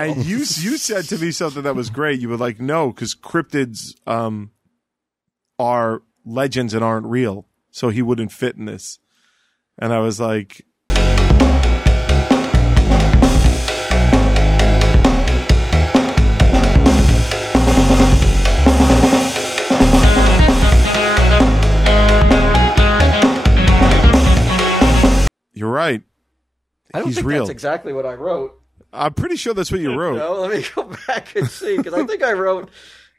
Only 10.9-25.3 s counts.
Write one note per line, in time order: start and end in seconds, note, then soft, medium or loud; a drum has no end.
10.90 11.26 F#1 loud
10.95 ride medium
11.17 ride medium
11.30 11.60 C#2 medium
11.30 kick loud
11.40 snare loud
11.40 ride medium
11.63 11.73 A#1 medium
11.63 ride medium
11.86 kick medium
11.86 ride medium
12.08 12.19 C#2 medium
12.08 ride medium
12.31 snare loud
12.31 ride medium
12.44 ride soft
12.54 12.73 A#1 medium
12.54 kick loud
12.54 ride medium
12.76 13.08 G#1 loud
12.76 kick loud
12.76 ride medium
12.90 snare soft
13.00 ride medium
13.13 13.42 D#1 medium
13.13 kick loud
13.22 snare loud
13.22 open hi-hat medium
13.35 kick medium
13.44 13.55 B1 medium
13.44 kick medium
13.44 ride medium
13.68 ride medium
13.90 14.09 B1 medium
13.90 ride medium
14.13 14.90 G#1 loud
14.13 snare loud
14.13 ride medium
14.36 ride medium
14.59 ride medium
14.81 ride medium
14.94 15.24 D#1 medium
14.94 kick medium
15.04 snare loud
15.04 ride medium
15.26 15.37 B1 loud
15.26 ride medium
15.49 kick loud
15.49 ride medium
15.72 15.83 D#2 medium
15.72 ride medium
15.95 snare loud
15.95 ride medium
16.09 ride soft
16.17 16.37 G#1 medium
16.17 kick medium
16.17 ride medium
16.40 16.72 F#1 loud
16.40 kick loud
16.40 ride medium
16.53 snare soft
16.63 ride medium
16.75 17.05 C#2 medium
16.75 kick medium
16.86 snare loud
16.86 open hi-hat medium
16.99 kick loud
17.08 17.19 A#1 loud
17.08 kick medium
17.08 ride medium
17.31 ride medium
17.54 17.73 A#1 medium
17.54 snare loud
17.54 open hi-hat medium
17.67 snare loud
17.67 open hi-hat medium
17.76 18.54 F#1 loud
17.76 snare loud
17.76 open hi-hat medium
17.90 snare medium
17.90 open hi-hat medium
17.99 snare loud
17.99 open hi-hat medium
18.12 kick medium
18.22 kick medium
18.22 ride medium
18.45 ride medium
18.57 18.87 C#2 medium
18.66 snare loud
18.66 open hi-hat medium
18.80 snare loud
18.80 open hi-hat medium
18.90 19.01 A#1 loud
18.90 snare loud
18.90 open hi-hat medium
19.03 snare loud
19.03 open hi-hat medium
19.13 snare loud
19.13 open hi-hat medium
19.36 ride medium
19.58 ride medium
19.70 snare soft
19.80 20.00 D#1 loud
19.80 snare loud
19.80 open hi-hat medium
19.93 snare loud
19.93 open hi-hat medium
20.03 20.35 G#1 loud
20.03 20.26 G#3 medium
20.03 kick loud
20.03 ride medium
20.16 snare medium
20.26 20.35 F#3 medium
20.26 ride medium
20.39 20.69 D#1 medium
20.39 20.46 D#4 medium
20.39 kick medium
20.48 snare loud
20.48 open hi-hat medium
20.62 20.68 G#3 medium
20.62 kick medium
20.72 20.83 B1 loud
20.72 kick medium
20.72 ride medium
20.85 20.91 G#3 medium
20.94 21.17 G#3 loud
20.94 ride medium
21.17 21.37 B1 medium
21.17 21.26 F#3 medium
21.17 ride medium
21.31 21.37 G#3 loud
21.40 22.18 G#1 loud
21.40 snare loud
21.40 ride medium
21.62 ride medium
21.85 22.30 G#3 loud
21.85 ride medium
22.08 ride medium
22.21 22.51 D#1 medium
22.21 kick medium
22.31 22.53 G#3 medium
22.31 snare loud
22.31 ride medium
22.54 22.65 B1 loud
22.54 22.66 G#4 medium
22.54 ride medium
22.77 22.99 G#3 loud
22.77 kick loud
22.77 ride medium
22.99 23.10 D#2 medium
22.99 23.05 C#4 loud
22.99 ride medium
23.13 23.22 G#3 loud
23.22 snare loud
23.22 ride medium
23.36 ride soft
23.45 23.64 G#1 medium
23.45 kick loud
23.45 ride medium
23.58 23.67 F#3 loud
23.67 23.99 F#1 loud
23.67 23.90 F#3 medium
23.67 kick loud
23.67 ride medium
23.81 snare medium
23.90 23.99 D#3 medium
23.90 ride medium
24.04 24.33 C#2 medium
24.04 24.10 A#3 medium
24.04 kick medium
24.13 snare loud
24.13 open hi-hat medium
24.26 24.32 F#3 medium
24.26 kick medium
24.37 24.47 A#1 loud
24.37 kick loud
24.37 ride medium
24.49 24.55 F#3 medium
24.59 24.81 F#3 loud
24.59 ride medium
24.81 25.00 A#1 medium
24.81 24.90 D#3 medium
24.81 snare loud
24.81 open hi-hat medium
24.95 25.01 F#3 loud
25.03 25.28 F#1 loud
25.03 snare loud
25.03 open hi-hat medium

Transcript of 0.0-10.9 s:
And you you said to me something that was great. You were like, no, because cryptids um, are legends and aren't real, so he wouldn't fit in this. And I was like,